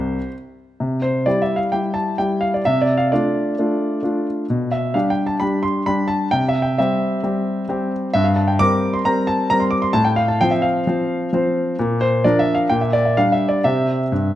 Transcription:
Already playing: C2 G4 C5
0.80 C3
1.02 C5
1.26 G3 E4 G4 D5
1.42 E5
1.56 F5
1.72 G3 E4 G4 G5
1.94 A5
2.18 G3 E4 G4 G5
2.41 F5
2.54 D5
2.65 C3 E5
2.82 D5
2.97 F5
3.12 A3 D4 F4 D5
3.59 A3 D4 F4
4.03 A3 D4 F4
4.50 B2
4.72 E5
4.94 G3 D4 G4 F5
5.10 G5
5.26 A5
5.40 G3 D4 G4 B5
5.63 C6
5.86 G3 D4 G4 B5
6.08 A5
6.31 C3 G5
6.49 E5
6.62 G5
6.78 G3 C4 G4 E5
7.23 G3 C4 G4
7.69 G3 C4 G4
8.14 G2 E5
8.24 F5
8.36 A5
8.48 G5
8.59 G3 C4 A#4 D6
8.93 C6
9.05 G3 C4 A#4 A#5
9.27 A5
9.50 G3 C4 A#4 A#5
9.60 C6
9.71 D6
9.82 C6
9.93 A2 A5
10.05 G5
10.16 F5
10.28 A5
10.41 F3 C4 C5 G5
10.51 E5
10.62 F5
10.87 F3 C4 C5
11.33 F3 C4 C5
11.79 A#2
12.01 C5
12.24 F3 D4 A#4 D5
12.39 E5
12.55 F5
12.70 A#2 G5
12.81 E5
12.93 D5
13.05 E5
13.17 G3 D4 G4 F5
13.32 E5
13.49 D5
13.64 C3 C4 G4 E5
14.12 G2

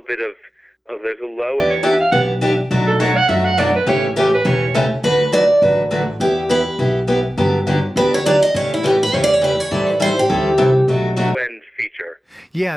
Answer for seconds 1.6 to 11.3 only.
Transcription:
Already playing: E2 E3 B3 D4 G4
1.70 C#5
1.83 E3 B3 D4 G4 E5
2.01 F5
2.12 B1 E3 B3 D4 G4 F#5
2.41 E3 B3 D4 G4
2.71 B1 B2 F#3 A3 D4 F#4
2.87 A4
3.00 B2 F#3 A3 D4 F#4 C#5
3.17 F#5
3.28 F#2 B2 F#3 A3 D4 F#4 E5
3.45 F#5
3.58 B2 F#3 A3 D4 F#4 D5
3.76 B4
3.86 A1 C#3 E3 A3 C#4 G4 C#5
4.06 E4
4.16 C#3 E3 A3 C#4 G4
4.34 B4
4.45 E1 C#3 E3 A3 C#4 G4 C#5
4.75 C#3 E3 A3 C#4 G4
5.03 D2 D3 F#3 A3 D4 F#4 B4
5.32 D3 F#3 A3 D4 F#4 B4 D5
5.62 A1 D3 F#3 A3 D4 F#4 B4
5.91 D3 F#3 A3 D4 F#4 B4
6.20 E2 E3 B3 E4 G4
6.49 E3 B3 E4 G4 B4
6.79 B1 E3 B3 E4 G4
7.07 E3 B3 E4 G4
7.37 G2 D3 F#3 B3 D4 G4
7.67 D3 F#3 B3 D4 G4
7.96 D2 D3 F#3 B3 D4 G4 B4
8.14 C#5
8.26 D3 F#3 B3 D4 G4 D5
8.43 D#5
8.54 A2 C#3 E3 A3 C#4 G4 C#5
8.74 E4
8.83 C#3 E3 A3 C#4 G4
9.03 B4
9.13 E2 C#3 E3 A3 C#4 G4 C#5
9.24 D5
9.33 C#5
9.41 C#3 E3 A3 C#4 G4 B4
9.60 C#5
9.71 A2 E3 G3 C4 E4 A4 D5
9.90 B4
10.00 E3 G3 C4 E4 A4 C5
10.19 G4
10.29 D2 E3 G3 C4 E4 A4
10.58 C2 E3 G3 C4 E4 A4
10.88 B1 B2 F#3 A3 D4 F#4
11.16 B2 F#3 A3 D4 F#4

